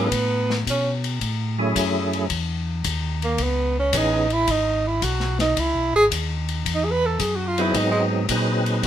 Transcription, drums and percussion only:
0.12 kick soft
0.12 ride medium
0.50 snare soft
0.67 kick soft
0.67 hi-hat pedal medium
0.67 ride medium
1.04 ride soft
1.21 kick soft
1.21 ride medium
1.76 kick soft
1.76 hi-hat pedal medium
1.76 ride medium
2.13 ride soft
2.30 kick soft
2.30 ride medium
2.84 kick soft
2.84 hi-hat pedal medium
2.84 ride medium
3.22 ride soft
3.38 kick soft
3.38 ride medium
3.93 kick soft
3.93 hi-hat pedal medium
3.93 ride medium
4.30 ride soft
4.47 kick soft
4.47 ride medium
5.02 kick soft
5.02 hi-hat pedal medium
5.02 ride medium
5.20 snare soft
5.39 snare soft
5.39 ride soft
5.57 kick soft
5.57 ride medium
6.11 kick soft
6.11 hi-hat pedal medium
6.11 ride medium
6.49 ride soft
6.66 kick soft
6.66 ride medium
7.19 kick soft
7.19 hi-hat pedal medium
7.19 ride medium
7.58 ride soft
7.74 kick soft
7.74 ride medium
8.29 kick soft
8.29 hi-hat pedal medium
8.29 ride medium
8.66 ride soft
8.83 kick soft
8.83 ride medium

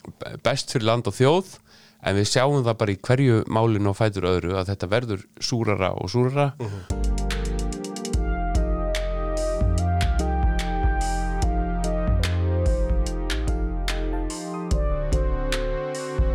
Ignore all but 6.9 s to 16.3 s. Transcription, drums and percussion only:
6.90 kick loud
6.90 closed hi-hat medium
7.04 closed hi-hat medium
7.18 closed hi-hat medium
7.31 clap loud
7.31 closed hi-hat medium
7.45 closed hi-hat medium
7.59 closed hi-hat medium
7.73 closed hi-hat soft
7.73 open hi-hat medium
7.84 closed hi-hat medium
7.96 closed hi-hat medium
8.05 closed hi-hat medium
8.13 kick loud
8.13 closed hi-hat medium
8.55 kick medium
8.55 closed hi-hat medium
8.95 clap loud
8.95 closed hi-hat medium
9.37 open hi-hat medium
9.61 kick medium
9.78 closed hi-hat medium
10.02 kick loud
10.02 clap medium
10.19 closed hi-hat medium
10.43 kick loud
10.60 clap loud
10.60 closed hi-hat medium
10.83 kick loud
11.01 open hi-hat medium
11.42 kick loud
11.42 closed hi-hat medium
11.84 closed hi-hat medium
12.08 kick medium
12.24 clap loud
12.24 closed hi-hat medium
12.66 kick loud
12.66 open hi-hat medium
12.90 kick medium
13.06 closed hi-hat medium
13.31 clap medium
13.47 kick loud
13.47 closed hi-hat medium
13.89 clap loud
13.89 closed hi-hat medium
14.30 open hi-hat medium
14.71 kick loud
14.71 closed hi-hat medium
15.12 kick loud
15.12 closed hi-hat medium
15.53 clap loud
15.53 closed hi-hat medium
15.95 open hi-hat medium
16.18 kick medium

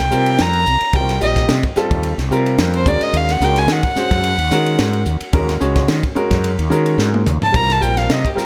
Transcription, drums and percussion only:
0.11 hi-hat pedal medium
0.26 ride medium
0.38 snare loud
0.38 ride medium
0.53 ride medium
0.66 hi-hat pedal medium
0.81 ride medium
0.93 kick loud
0.93 ride medium
1.09 snare soft
1.09 ride medium
1.21 hi-hat pedal medium
1.36 kick medium
1.36 snare soft
1.36 ride medium
1.49 snare loud
1.49 ride medium
1.63 kick medium
1.63 ride medium
1.76 snare soft
1.76 hi-hat pedal medium
1.91 kick medium
1.91 ride medium
2.03 ride medium
2.19 snare soft
2.19 ride medium
2.32 hi-hat pedal medium
2.46 ride medium
2.58 snare loud
2.58 ride medium
2.73 ride medium
2.86 kick medium
2.86 hi-hat pedal medium
3.01 ride medium
3.14 ride medium
3.29 snare soft
3.29 ride medium
3.41 hi-hat pedal medium
3.56 snare soft
3.56 ride medium
3.68 snare loud
3.68 ride medium
3.83 kick medium
3.83 ride medium
3.96 snare soft
3.96 hi-hat pedal medium
4.11 kick medium
4.11 snare soft
4.11 ride medium
4.24 ride medium
4.38 ride medium
4.51 hi-hat pedal medium
4.66 ride medium
4.79 snare loud
4.79 ride medium
4.93 ride medium
5.05 hi-hat pedal medium
5.21 ride medium
5.33 kick loud
5.33 ride medium
5.49 snare soft
5.49 ride medium
5.61 hi-hat pedal medium
5.76 kick medium
5.76 snare soft
5.76 ride medium
5.88 snare loud
5.88 ride medium
6.03 kick medium
6.03 ride medium
6.16 hi-hat pedal medium
6.31 kick medium
6.31 snare soft
6.31 ride medium
6.44 ride medium
6.59 ride medium
6.71 hi-hat pedal medium
6.86 ride medium
6.99 snare medium
7.14 high tom medium
7.26 hi-hat pedal medium
7.26 mid tom medium
7.42 floor tom medium
7.54 kick loud
7.54 ride medium
7.70 snare soft
7.70 ride medium
7.82 hi-hat pedal medium
7.97 snare soft
7.97 ride medium
8.10 snare loud
8.10 ride medium
8.25 kick medium
8.25 ride medium
8.38 snare soft
8.38 hi-hat pedal medium

